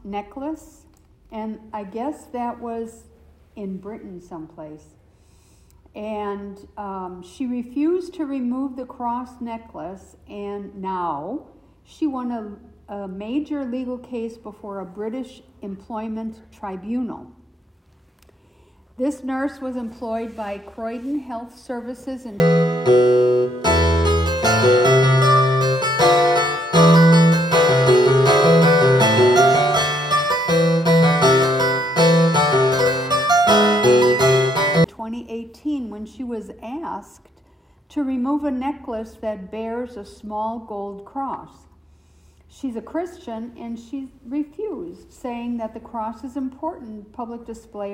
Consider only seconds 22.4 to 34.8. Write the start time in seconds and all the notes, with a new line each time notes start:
Already playing: E3 B3 E4 G#4
22.86 B2
23.64 E2 E4 A4
24.05 G#4
24.26 C5
24.43 A2 A4 C5 F5
24.62 B2
24.85 C3 E5
25.03 C3
25.22 D5
25.61 C5
25.82 A4
25.99 D3 D4 F4 B4
26.36 A4
26.73 E3 D4 E4 G#4
26.94 B4
27.12 A4
27.32 C5
27.52 D3 E4 G#4 B4
27.68 C3
27.86 B2 G#4
28.06 C3
28.26 D3 E4 G#4 C5
28.44 E3
28.62 D3 B4
28.81 C3
29.00 A2 C5 E5 A5
29.17 B2
29.36 C3 F5
29.54 D3
29.74 A4 C5 E5
30.11 D5
30.30 B4
30.48 E3 C5
30.86 E3 B4
31.03 D3
31.22 C3 C4 E4 A4
31.42 C5
31.60 B4
31.96 E3 E4 A4 C5
32.34 D3 A4
32.52 C3
32.72 C5
32.79 B4
32.86 C5
33.11 D5
33.30 F5
33.47 G#2 G#4 B4 E5
33.83 B2 G#5
34.02 B5
34.19 C3 E5 G#5 C6
34.56 D3 B5
34.74 E3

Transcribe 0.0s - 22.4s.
necklace, and I guess that was in Britain someplace. And um, she refused to remove the cross necklace, and now she won a, a major legal case before a British employment tribunal. This nurse was employed by Croydon Health Services in